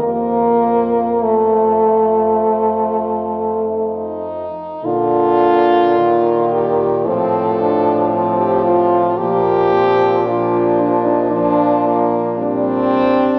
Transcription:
X:1
M:4/4
L:1/16
Q:1/4=55
K:Bb
V:1 name="French horn"
c4 c8 E4 | F6 G2 A4- A G F2 | G4 F2 D E D3 z C4 |]
V:2 name="French horn"
F4 F8- F2 z2 | z8 C2 D2 C4 | B,2 C2 D4 F2 B,2 D4 |]
V:3 name="French horn" clef=bass
B,4 A,8- A,2 z2 | D,4 E,4 F,8 | F,4 F,4 F,3 z G,4 |]
V:4 name="French horn" clef=bass
F,,12- F,,2 z2 | B,,8 A,,8 | B,,12- B,,3 z |]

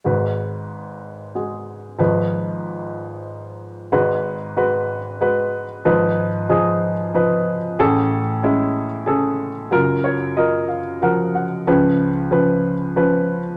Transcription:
X:1
M:3/4
L:1/8
Q:1/4=93
K:G#dor
V:1 name="Grand piano"
[G,FB]4 [G,FG]2 | [E,DB]6 | [G,FB] z [G,FB] z [G,FB] z | [E,DB] z [E,DG] z [E,DB] z |
[CG=A] z [G,C=E] z [CGA] z | [F,EA] c [F,EAd] e [E,F,Af] f | [E,CB] z [E,CB] z [E,CB] z |]
V:2 name="Grand piano" clef=bass
[G,,,G,,]6 | [G,,,G,,]6 | [G,,,G,,]6 | [G,,,G,,]6 |
[=A,,,=A,,]6 | [F,,,F,,]6 | [C,,C,]6 |]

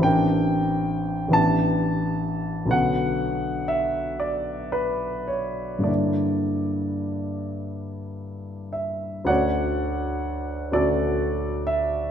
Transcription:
X:1
M:6/8
L:1/8
Q:3/8=40
K:D
V:1 name="Grand piano"
g3 a2 z | f2 e d B c | d4- d e | [cdf]3 [FAd]2 e |]
V:2 name="Grand piano"
[A,,,E,=CD_B]3 [A,,,E,=B,DG]3 | [B,,,D,B,CF]6 | [G,,D,_B,DE]6 | [D,,D,A,CF]3 [D,,D,A,C]3 |]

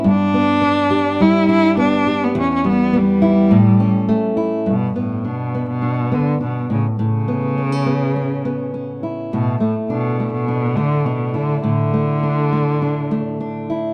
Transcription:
X:1
M:4/4
L:1/16
Q:1/4=103
K:Glyd
V:1 name="Steel-string acoustic guitar"
G,,2 B,2 D2 G2 G,2 D2 B,2 G2 | E,,2 G,2 B,2 E2 A,,2 C2 A,2 E2 | G,,2 B,2 D2 B,2 D2 B,2 D2 A,,2 | A,,2 B,2 B, C B,2 C2 B,2 C2 E2 |
A,,2 A,2 D2 A,2 D2 A,2 D2 E2 | A,,2 A,2 D2 A,2 D2 A,2 D2 E2 |]
V:2 name="Cello" clef=bass
D8 E2 E2 D3 B, | C C B,2 G,8- G,2 z2 | B,,2 A,,2 B,,3 B,,3 D,2 B,,2 C,2 | C,12- C,2 z2 |
B,,2 A,,2 B,,3 B,,3 D,2 B,,2 D,2 | D,12- D,2 z2 |]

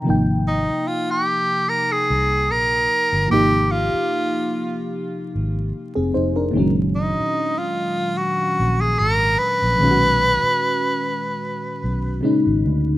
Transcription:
X:1
M:4/4
L:1/16
Q:"Swing 16ths" 1/4=74
K:Ablyd
V:1 name="Tenor saxophone"
z2 E2 F G3 B A3 B4 | G2 F6 z8 | z2 E3 F3 _G3 A B2 _c2- | _c12 z4 |]
V:2 name="FM electric piano"
z16 | z12 z [CA] [Ec] [DB]- | [DB] z12 z3 | z16 |]
V:3 name="FM electric piano" clef=bass
[C,F,B,Eg]16 | [C,F,B,EG]16 | [B,,E,_G,A,_D]16 | [^A,,^D,_A,^CF^F]12 [^A,,^C,_A,C^D]4 |]
V:4 name="Fingered electric bass" clef=bass
A,,,3 z6 z C,,2 B,,,2 z G,,, | A,,,3 z6 z A,,,2 z F,,, F,,,2 | _G,,,3 z6 z B,,,2 A,,,2 z B,,, | =B,,,3 z6 z B,,,2 z A,,, D,,2 |]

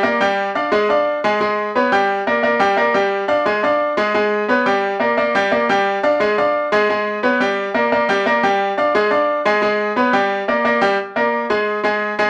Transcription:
X:1
M:4/4
L:1/8
Q:1/4=175
K:Gphr
V:1 name="Grand piano"
[B,Bd] [G,Gg]2 [Ddf] [A,Aa] [Ddf]2 [A,Aa] | [A,Aa]2 [_C_c_d] [G,Gg]2 [B,B=d] [B,Bd] [G,Gg] | [B,Bd] [G,Gg]2 [Ddf] [A,Aa] [Ddf]2 [A,Aa] | [A,Aa]2 [_C_c_d] [G,Gg]2 [B,B=d] [B,Bd] [G,Gg] |
[B,Bd] [G,Gg]2 [Ddf] [A,Aa] [Ddf]2 [A,Aa] | [A,Aa]2 [_C_c_d] [G,Gg]2 [B,B=d] [B,Bd] [G,Gg] | [B,Bd] [G,Gg]2 [Ddf] [A,Aa] [Ddf]2 [A,Aa] | [A,Aa]2 [_C_c_d] [G,Gg]2 [B,B=d] [B,Bd] [G,Gg] |
z [B,Bd]2 [A,Aa]2 [A,Aa]2 [A,Aa] |]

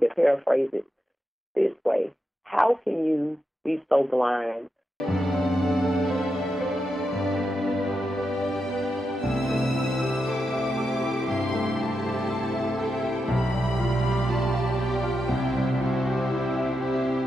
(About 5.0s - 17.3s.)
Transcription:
X:1
M:4/4
L:1/16
Q:1/4=59
K:G
V:1 name="Violin section"
f4 e2 d4 z2 g4 | e'4 d'4 c'2 a4 g2 | b4 a2 g4 z6 |]
V:2 name="Violin section"
[Ad]2 [Ad]4 [Ad]2 [Gd]2 [Gd]4 [Gd]2 | [Gc]2 [Gc]4 [Gc]4 [Gc]4 [Gc]2 | z2 [Gd]4 [Gd]2 [Gc]2 [Gc]4 [Gc]2 |]
V:3 name="Cello section"
A2 A6 B4 G2 D2 | E4 G8 A4 | G2 =F2 G4 E2 ^F2 E2 G2 |]
V:4 name="Grand piano"
F,, C D A c d c D G,, B, D G B d B D | C,, A, E G A e A E G,, A, E G A e A E | B,,, G, =F G F =f G F C,, G, E G E e G E |]
V:5 name="Viola section"
[CD]2 [CD]4 [CD]2 [B,D]2 [B,D]4 [B,D]2 | [A,E]2 [A,E]4 [A,E]4 [A,E]4 [A,E]2 | z2 [B,=F]4 [B,F]2 [CE]2 [CE]4 [CE]2 |]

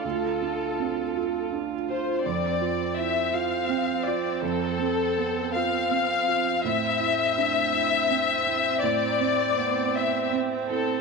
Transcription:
X:1
M:6/8
L:1/8
Q:3/8=55
K:Flyd
V:1 name="Violin section"
A4 z c | d2 e f2 d | A3 f3 | e6 |
d3 e z A |]
V:2 name="Felt piano"
[D,,F] D C F D F | F,, F E F C F | F,, C B, F C F | A,, E D E C E |
A,, C B, E C E |]
V:3 name="Viola"
F6 | C6- | C6 | C6- |
C6 |]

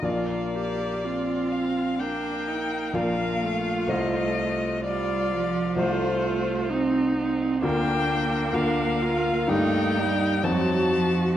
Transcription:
X:1
M:4/4
L:1/8
Q:1/4=63
K:Bb
V:1 name="Violin"
d3 f g2 f2 | e2 d2 c2 z2 | g2 f2 g2 a2 |]
V:2 name="Viola"
F G F2 D E F2- | F2 F2 F2 E2 | D2 D F E2 _G2 |]
V:3 name="Grand piano"
[B,,,B,Fd]6 [B,,,B,Fd]2 | [C,,A,Fc]4 [C,,A,Fc]4 | [D,,B,FB]2 [D,,B,FB]2 [G,,B,EG]2 [F,,CE_G]2 |]
V:4 name="Cello"
B,2 C2 B,2 B, A,- | A,2 G, F, A,2 C C | B,4 A, G, _G, F, |]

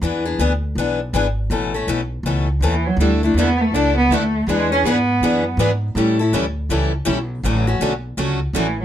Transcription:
X:1
M:4/4
L:1/16
Q:"Swing" 1/4=162
K:D
V:1 name="Steel-string acoustic guitar"
z16 | z16 | [D,A,DEA]2 z2 [D,A,DEA] z3 [D,A,DEA]2 z2 [D,A,DEA] z3 | [E,B,D^GB]2 z2 [E,B,DGB] z3 [E,B,DGB]2 z2 [E,B,DGB] z3 |
[E,G,CEA]2 z2 [E,G,CEA] z3 [E,G,CEA]2 z2 [E,G,CEA] z3 | [D,A,CFA]2 z2 [D,A,CFA] z3 [D,A,CFA]2 z2 [D,A,CFA] z3 |]
V:2 name="Steel-string acoustic guitar"
[E,B,D^G]2 [B,DG]2 [E,B,DG] z3 [E,B,DG]2 z2 [E,B,DG] z3 | [B,,E,A,CA]2 [A,CA]2 [B,,E,A,CA] z3 [B,,E,A,CA]2 z2 [B,,E,A,CA] z3 | [D,A,DEA]2 [DEA]2 [D,A,DEA] z3 [D,A,DEA]2 z2 [D,A,DEA] z3 | [E,B,D^G]2 [B,DG]2 [E,B,DG] z3 [E,B,DG]2 z2 [E,B,DG] z3 |
[E,G,CEA]2 [CEA]2 [E,G,CEA] z3 [E,G,CEA]2 z2 [E,G,CEA] z3 | [D,F,A,CF]2 [A,CF]2 [D,F,A,CF] z3 [D,F,A,CF]2 z2 [D,F,A,CF] z3 |]
V:3 name="Cello"
z16 | z8 z3 z/2 D,/2 E,2 F,2 | G,2 A,2 B,2 A,2 D2 B,2 A,4 | ^G,2 C2 B,8 z4 |
z16 | z12 E,2 F,2 |]
V:4 name="Upright bass" clef=bass
E,,4 D,,4 B,,,4 ^G,,,4 | A,,,4 B,,,4 C,,4 _E,,4 | D,,4 E,,4 C,,4 D,,4 | E,,4 ^G,,4 F,,4 G,,4 |
A,,4 D,,4 C,,4 B,,,4 | A,,,4 B,,,4 C,,4 A,,,4 |]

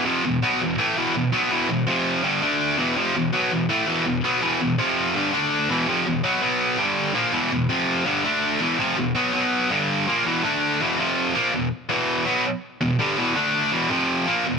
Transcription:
X:1
M:4/4
L:1/8
Q:1/4=165
K:Em
V:1 name="Distorted electric guitar" clef=bass
[=F,,C,=F,] [E,,B,,] [B,,^F,B,] [E,,B,,] [A,,E,A,] [E,,B,,E,] [E,,B,,] [B,,F,B,] | [E,,B,,E,] [E,,B,,] [=F,,C,=F,]2 [G,,D,G,] [D,A,D]2 [E,,B,,E,] | [=F,,C,=F,] [E,,B,,] [B,,^F,B,] [E,,B,,] [A,,E,A,] [E,,B,,E,] [E,,B,,] [B,,F,B,] | [E,,B,,E,] [E,,B,,] [=F,,C,=F,]2 [G,,D,G,] [D,A,D]2 [E,,B,,E,] |
[=F,,C,=F,] [E,,B,,] [B,,^F,B,] [B,,F,B,]2 [G,,D,G,]2 [^A,,=F,^A,] | [E,,B,,E,] [E,,B,,] [=F,,C,=F,]2 [G,,D,G,] [D,A,D]2 [E,,B,,E,] | [=F,,C,=F,] [E,,B,,] [B,,^F,B,] [B,,F,B,]2 [G,,D,G,]2 [^A,,^E,^A,] | [E,,B,,E,] [D,A,D]2 [E,,B,,E,] [=F,,C,=F,]2 [^A,,F,^A,] [E,,B,,] |
z [E,,B,,E,]2 [B,,F,B,] z2 [E,,B,,] [G,,D,G,] | [E,,B,,E,] [D,A,D]2 [E,,B,,E,] [=F,,C,=F,]2 [^A,,F,^A,] [E,,B,,] |]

